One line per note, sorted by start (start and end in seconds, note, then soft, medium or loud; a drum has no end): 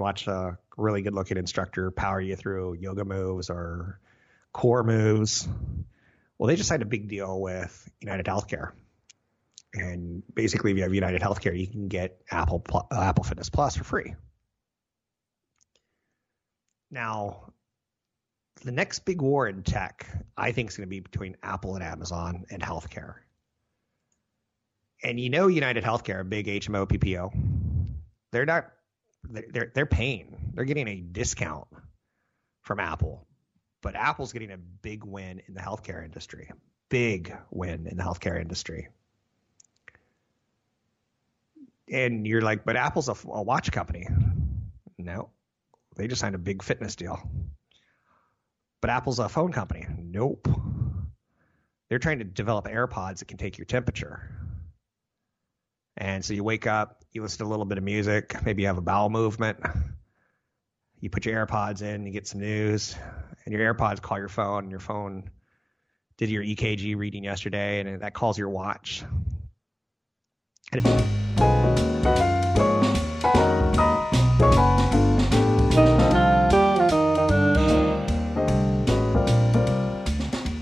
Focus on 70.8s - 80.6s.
70.80 70.96 A#1 loud
70.85 70.96 D#3 medium
70.85 70.96 G#3 medium
70.85 70.97 C#4 medium
70.85 70.97 F#4 medium
70.85 snare medium
70.85 ride medium
70.97 71.35 G#1 medium
70.97 ride medium
71.36 71.75 B1 medium
71.36 71.61 D3 medium
71.36 71.61 G3 soft
71.36 71.61 C4 soft
71.36 71.61 F4 medium
71.36 ride medium
71.41 72.01 G#4 medium
71.41 72.01 B4 medium
71.41 72.01 D#5 medium
71.41 72.01 G#5 medium
71.63 72.47 D#3 medium
71.63 72.48 G#3 medium
71.63 72.48 C#4 medium
71.63 72.04 F#4 medium
71.76 72.14 D#2 loud
71.76 hi-hat pedal medium
71.76 ride medium
72.03 72.17 F#4 medium
72.03 72.17 B4 medium
72.03 72.17 D#5 medium
72.03 72.17 F#5 loud
72.03 kick medium
72.03 ride medium
72.15 72.54 F#2 medium
72.15 hi-hat pedal medium
72.15 ride medium
72.20 72.55 F4 medium
72.20 72.55 F5 medium
72.42 ride medium
72.55 72.93 G#2 loud
72.55 72.79 F3 medium
72.55 72.79 A#3 medium
72.55 72.79 D#4 medium
72.55 72.80 G#4 medium
72.55 ride medium
72.59 73.20 C#5 medium
72.59 73.19 C#6 loud
72.82 snare medium
72.94 73.33 D#2 loud
72.94 hi-hat pedal medium
72.94 ride medium
73.21 73.36 B4 medium
73.21 73.35 F#5 medium
73.21 73.35 G#5 medium
73.21 73.35 B5 loud
73.21 ride medium
73.34 73.72 F2 medium
73.34 73.95 D#3 medium
73.34 73.95 G#3 medium
73.34 73.95 C#4 medium
73.34 73.95 F#4 medium
73.34 73.73 A#5 medium
73.34 snare soft
73.34 ride medium
73.38 73.73 A#4 medium
73.38 73.73 D#5 medium
73.38 73.73 F#5 medium
73.61 kick medium
73.73 73.98 D#2 loud
73.73 ride medium
73.78 74.38 D#5 medium
73.78 74.38 A#5 medium
73.78 74.38 B5 medium
73.78 74.38 D#6 loud
73.98 muted upright bass stroke soft
74.12 74.51 B1 loud
74.12 snare soft
74.12 hi-hat pedal medium
74.12 ride medium
74.39 74.51 F3 medium
74.39 74.51 A#3 medium
74.39 74.51 D#4 medium
74.39 74.52 G#4 medium
74.39 74.54 C#5 medium
74.39 74.54 C#6 loud
74.39 kick medium
74.39 ride medium
74.51 74.90 F#1 loud
74.51 hi-hat pedal medium
74.51 ride medium
74.57 74.92 B4 medium
74.57 74.92 F#5 medium
74.57 74.92 G#5 medium
74.57 74.91 B5 loud
74.78 snare soft
74.78 ride medium
74.91 75.30 G1 loud
74.91 75.16 A3 medium
74.91 75.16 B3 medium
74.91 75.16 D4 medium
74.91 75.16 F4 medium
74.91 ride medium
75.18 snare soft
75.31 75.70 A1 loud
75.31 75.92 A3 medium
75.31 75.92 B3 medium
75.31 75.92 D4 medium
75.31 75.93 G4 medium
75.31 snare soft
75.31 hi-hat pedal medium
75.31 ride medium
75.58 kick medium
75.58 ride medium
75.70 76.09 B1 medium
75.70 hi-hat pedal medium
75.70 ride medium
75.74 76.10 D#3 medium
75.74 76.11 D#4 medium
75.85 snare soft
75.98 76.48 D3 medium
75.98 76.48 G3 medium
75.98 76.48 C4 medium
75.98 76.48 F4 medium
75.98 76.48 A4 medium
75.98 snare medium
76.10 76.49 C2 medium
76.10 76.48 F3 medium
76.10 ride medium
76.15 76.50 F4 medium
76.49 76.88 D#2 medium
76.49 76.79 G3 medium
76.49 76.81 G4 loud
76.49 hi-hat pedal soft
76.49 ride medium
76.76 76.90 F3 medium
76.76 76.91 F4 medium
76.76 ride soft
76.89 77.28 F2 medium
76.89 77.15 D#3 medium
76.89 77.15 D#4 medium
76.89 hi-hat pedal medium
76.89 ride medium
77.15 77.31 D#3 medium
77.15 77.32 D#4 medium
77.15 ride soft
77.29 77.67 G2 medium
77.29 77.58 D3 medium
77.29 77.59 D4 medium
77.29 ride medium
77.55 77.96 D#3 medium
77.55 77.96 D#4 medium
77.55 kick medium
77.55 crash medium
77.68 78.07 D2 medium
77.68 78.30 G3 medium
77.68 78.30 C4 soft
77.68 78.30 F4 medium
77.68 78.30 A#4 soft
77.68 78.30 D5 medium
77.68 hi-hat pedal medium
78.07 78.46 D#2 medium
78.07 ride medium
78.36 78.86 D3 medium
78.36 78.86 A3 medium
78.36 78.86 G4 medium
78.36 78.86 C5 medium
78.36 78.86 D#5 medium
78.47 78.86 C2 medium
78.47 ride medium
78.87 79.26 A1 medium
78.87 79.12 G#3 medium
78.87 79.12 C#4 medium
78.87 79.12 F#4 medium
78.87 79.12 B4 medium
78.87 79.12 D#5 medium
78.87 snare soft
78.87 hi-hat pedal medium
78.87 ride medium
79.14 79.49 G3 medium
79.14 79.49 C4 medium
79.14 79.49 F4 medium
79.14 79.49 A#4 medium
79.14 79.49 D5 medium
79.14 kick medium
79.27 79.65 A#1 medium
79.27 hi-hat pedal medium
79.27 ride medium
79.53 80.04 G3 medium
79.53 80.04 C4 medium
79.53 80.04 F4 medium
79.53 80.04 A#4 medium
79.53 80.04 D5 medium
79.53 ride soft
79.67 79.91 C2 medium
79.67 ride medium
79.93 muted upright bass stroke soft
80.06 80.31 D2 medium
80.06 hi-hat pedal medium
80.06 ride medium
80.19 snare soft
80.33 muted upright bass stroke soft
80.33 snare soft
80.33 ride soft
80.45 80.62 D#2 medium
80.45 ride medium